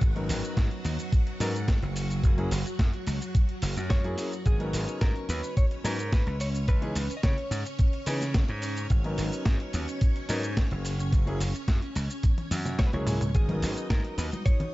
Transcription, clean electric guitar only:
3.91 4.42 C#5 loud
4.46 4.98 G#4 loud
5.02 5.27 A#4 medium
5.30 5.57 B4 loud
5.57 5.65 C#5 loud
5.86 6.13 A#4 medium
6.13 6.40 B4 medium
6.41 6.48 C#5 loud
6.69 7.16 B4 loud
7.17 7.23 D#5 medium
7.24 8.31 C#5 medium
12.79 12.86 C#5 loud
12.87 12.93 B4 medium
12.94 13.36 C#5 loud
13.35 13.86 G#4 medium
13.90 14.18 A#4 medium
14.18 14.26 B4 loud
14.46 14.73 C#5 loud

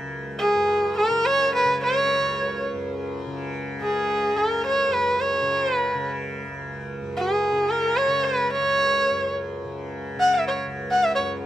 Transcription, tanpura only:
0.00 2.19 C#2 medium
0.00 0.55 F#2 medium
0.00 1.10 C#3 medium
0.55 2.73 F#2 medium
1.10 1.65 C#3 medium
1.65 3.27 C#3 medium
2.19 4.35 C#2 medium
2.74 4.88 F#2 medium
3.27 3.82 C#3 medium
3.82 5.42 C#3 medium
4.35 6.48 C#2 medium
4.89 7.01 F#2 medium
5.42 5.95 C#3 medium
5.95 7.52 C#3 medium
6.48 8.59 C#2 medium
7.02 9.11 F#2 medium
7.52 8.08 C#3 medium
8.08 9.65 C#3 medium
8.59 10.66 C#2 medium
9.11 11.18 F#2 medium
9.65 10.16 C#3 medium
10.16 11.46 C#3 medium
10.66 11.46 C#2 medium
11.18 11.46 F#2 medium

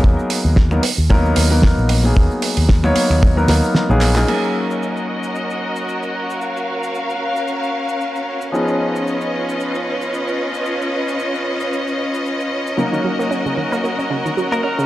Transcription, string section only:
4.28 14.85 C#4 medium
4.28 8.49 F#4 medium
4.28 8.49 A#4 medium
4.28 6.39 D#5 medium
6.40 8.51 F5 medium
8.53 12.74 F4 medium
8.53 12.74 B4 medium
8.53 14.85 D#5 medium
12.78 14.85 F#4 medium
12.78 14.85 A#4 medium

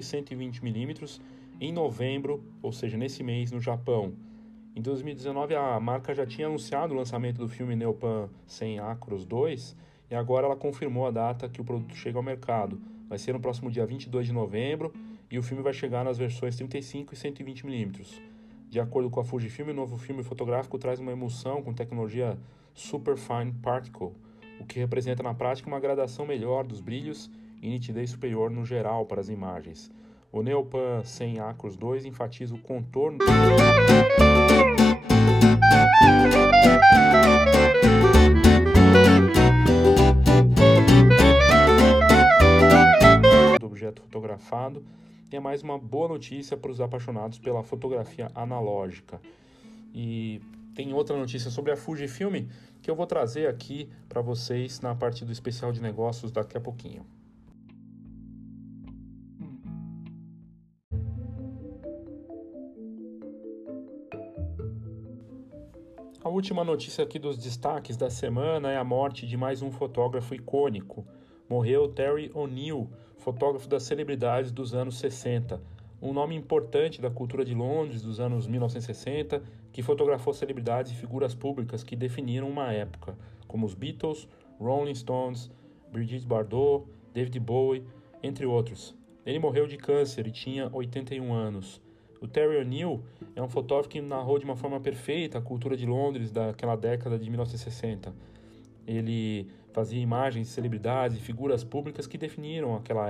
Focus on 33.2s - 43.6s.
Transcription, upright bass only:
33.27 34.00 A1 medium
34.18 34.91 D2 medium
35.10 35.83 A1 medium
36.01 36.74 G1 medium
36.92 37.66 D2 medium
37.83 38.08 A1 medium
38.13 38.40 D2 medium
38.43 38.70 E2 medium
38.74 39.24 F#2 loud
39.35 39.60 B1 medium
39.66 39.90 E2 medium
39.96 40.23 C2 medium
40.27 40.53 B1 medium
40.57 40.82 A1 medium
40.87 41.14 B1 medium
41.18 41.44 C#2 medium
41.49 42.22 D2 medium
42.40 42.89 E2 loud
43.01 43.25 A1 loud
43.32 43.57 D2 medium

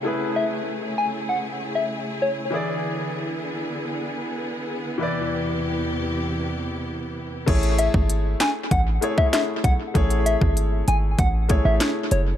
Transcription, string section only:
0.00 2.49 C#3 medium
0.00 2.49 A3 medium
0.00 7.44 E4 medium
0.00 4.96 G#4 medium
2.53 4.98 D3 medium
2.53 7.44 B3 medium
5.00 7.45 E2 medium
5.00 7.45 C3 medium
5.00 7.45 G4 medium

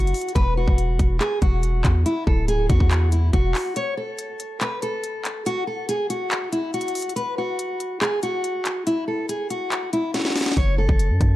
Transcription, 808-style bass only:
0.00 0.13 F#1 loud
0.36 0.66 E1 loud
0.68 0.98 E1 loud
0.99 1.20 E1 loud
1.42 1.83 E1 loud
1.85 2.05 E2 loud
2.27 2.68 D1 loud
2.70 3.31 E2 loud
3.33 3.54 E1 loud
10.57 10.88 F#1 loud
10.89 11.12 F#1 loud
11.10 11.20 F#2 loud
11.21 11.35 F#2 loud

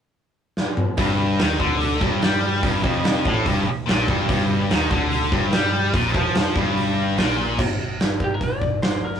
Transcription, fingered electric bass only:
0.98 1.37 G1 loud
1.40 1.59 D#2 loud
1.60 1.99 D2 medium
2.02 2.21 G1 medium
2.21 2.60 G2 loud
2.63 2.83 G1 loud
2.83 3.22 F1 medium
3.26 3.45 A1 medium
3.46 3.65 G1 medium
3.68 muted fingered electric bass stroke soft
3.89 4.07 A#1 loud
4.09 4.28 G1 medium
4.30 4.68 G1 medium
4.71 4.90 D#2 loud
4.91 5.29 D2 medium
5.31 5.51 G1 medium
5.53 5.91 G2 loud
5.94 6.13 A#1 loud
6.14 6.53 F2 medium
6.56 7.14 G1 medium
7.18 7.59 A#1 medium
7.59 7.76 G1 medium
7.80 7.97 G1 medium
7.99 8.17 G1 medium
8.21 8.38 G1 medium
8.41 8.59 G1 medium
8.61 8.79 G1 medium
8.81 8.99 G1 medium
9.03 9.19 G1 medium

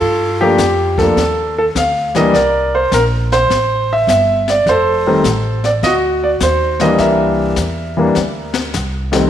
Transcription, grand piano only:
0.00 0.96 F4 medium
0.00 0.42 A4 medium
0.41 0.58 F3 medium
0.41 0.59 A3 medium
0.41 0.59 A#3 medium
0.41 0.59 D4 medium
0.41 1.01 G4 medium
0.98 1.17 F3 medium
0.98 1.17 A3 soft
0.98 1.17 A#3 soft
0.98 1.17 D4 medium
0.98 1.53 A4 medium
1.58 1.63 A4 medium
1.78 2.13 F5 medium
2.15 2.33 E3 medium
2.15 2.33 G3 medium
2.15 2.34 A#3 medium
2.15 2.34 D4 medium
2.15 2.34 D#5 medium
2.34 2.92 A#4 medium
2.34 2.74 D5 medium
2.75 2.94 C5 medium
2.94 3.02 A#4 medium
3.33 3.92 C5 loud
3.93 4.08 E5 medium
4.10 4.46 E5 medium
4.50 4.69 D5 medium
4.69 5.82 A4 medium
4.69 5.61 C5 medium
5.07 5.24 D#3 medium
5.07 5.24 G3 medium
5.07 5.24 A3 medium
5.07 5.25 C4 medium
5.65 5.70 D5 medium
5.84 6.97 F#4 medium
5.84 5.92 D#5 medium
6.24 6.29 D5 medium
6.43 6.83 C5 medium
6.81 7.55 E3 medium
6.81 7.55 G3 medium
6.81 7.55 A#3 medium
6.81 7.55 D4 medium
6.81 6.93 D#5 medium
6.95 7.00 D#5 medium
6.99 8.71 A#4 medium
6.99 8.70 E5 medium
7.97 8.14 E3 medium
7.97 8.15 G3 medium
7.97 8.15 A#3 medium
7.97 8.16 D4 medium
9.12 9.29 F2 medium
9.12 9.29 D#3 medium
9.12 9.29 G3 medium
9.12 9.29 A3 medium
9.12 9.29 C4 medium

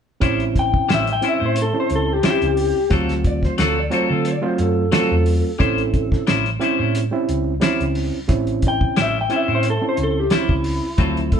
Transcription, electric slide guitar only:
3.27 3.44 D5 medium
3.45 3.59 C5 medium
3.61 3.77 A4 medium
3.79 3.93 D5 medium
3.94 4.11 C5 medium
4.12 4.26 A4 medium
4.27 4.44 D5 medium
4.46 4.60 C5 medium
4.60 4.92 A4 medium
4.94 6.24 A4 medium
11.33 11.39 A4 medium

